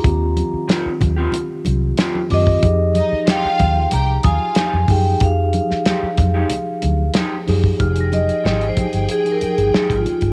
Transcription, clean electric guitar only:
X:1
M:4/4
L:1/16
Q:1/4=93
K:Fm
V:1 name="Clean electric guitar"
z4 [CFG] z2 [CFG] z4 [CFG] z3 | z4 [A,EG] z6 z [A,EG] z3 | z4 [A,EG] z2 [A,EG] z4 [A,EG] z3 | z4 [A,EG] z6 z [A,EG] z3 |]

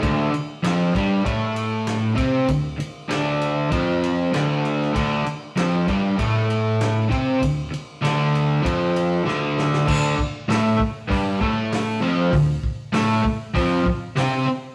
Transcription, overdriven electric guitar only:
X:1
M:4/4
L:1/8
Q:1/4=98
K:Dm
V:1 name="Overdriven electric guitar" clef=bass
[D,,D,] z [F,,F,] [G,,G,] [A,,A,]3 [C,C] | D,, z [D,,D,]2 [F,,F,]2 [D,,D,]2 | [D,,D,] z [F,,F,] [G,,G,] [A,,A,]3 [C,C] | D,, z [D,,D,]2 [F,,F,]2 [D,,D,]2 |
[D,,D,] z [A,,A,] z [G,,G,] [A,,A,]2 [F,,F,] | D,, z [A,,A,] z [F,,F,] z [C,C] z |]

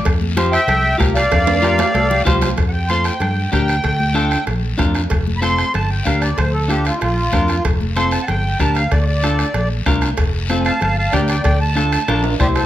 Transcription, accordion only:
X:1
M:4/4
L:1/8
Q:1/4=189
K:F
V:1 name="Accordion"
z3 [eg]3 z [df]- | [df]6 z2 | z [_g=g] c' g3 g2- | g4 z4 |
z2 [=bc']2 a g f d | c A G F [EF]4 | z2 c' a [_g=g]2 a f | d [_d=d]4 z3 |
z3 [f_a=a] [fa] [fa] [dg] [dg] | [dg] a4 z [Gd] [Ac] |]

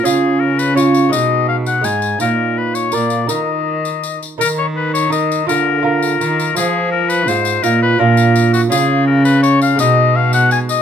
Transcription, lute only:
X:1
M:3/4
L:1/8
Q:1/4=167
K:Bbphr
V:1 name="Lute"
[DF]4 [DF]2 | [A,E]4 [A,E]2 | [EF]4 [FB]2 | [EB]6 |
[EB]4 [EB]2 | [FB]2 [FB]4 | F4 F2 | [EF]2 [=DF]4 |
[DF]6 | [A,E]6 |]
V:2 name="Lute" clef=bass
D,6 | C,4 A,,2 | B,,4 B,,2 | E,4- E, z |
E,6 | =D,4 E,2 | F,4 A,,2 | B,,2 B,,4 |
D,6 | C,6 |]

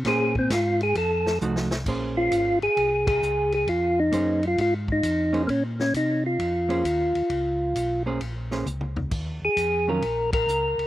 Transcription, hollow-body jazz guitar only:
X:1
M:4/4
L:1/8
Q:"Swing" 1/4=132
K:Bbm
V:1 name="Hollow-body jazz guitar"
[B,DAc] z4 z [F,=A,EG] z | [B,DAc]3 z4 z | z2 [B,DAc] z4 [B,DAc] | z4 z [B,DAc] z2 |
z3 [B,DAc] z [B,DAc] z2 | z3 [E,G,DF] z4 |]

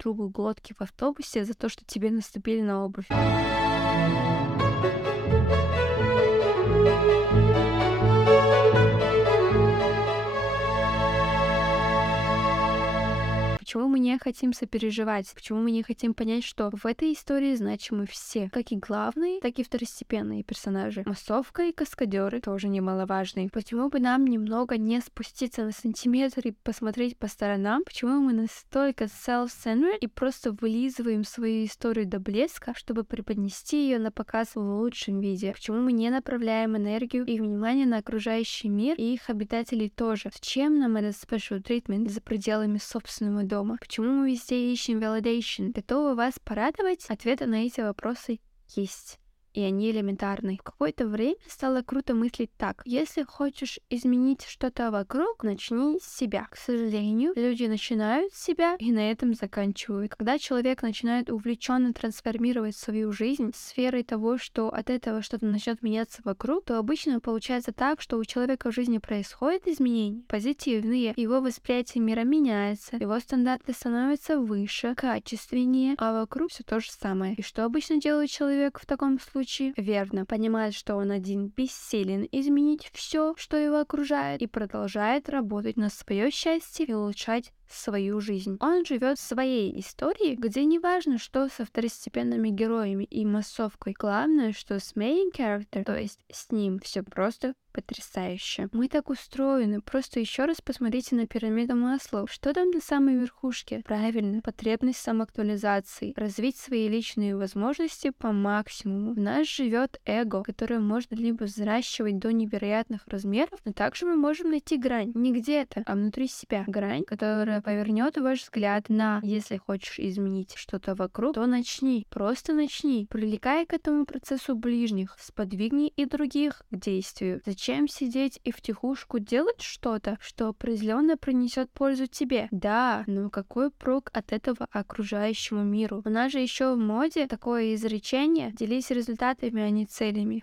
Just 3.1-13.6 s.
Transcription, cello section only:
X:1
M:6/8
L:1/8
Q:3/8=82
K:A
V:1 name="Cello section" clef=bass
A,,3 E, B,, C, | A,,3 E,,3 | A,,3 A,,3 | A,,3 A,,3 |
A,,3 A,,3 | A,,6- | A,,6 |]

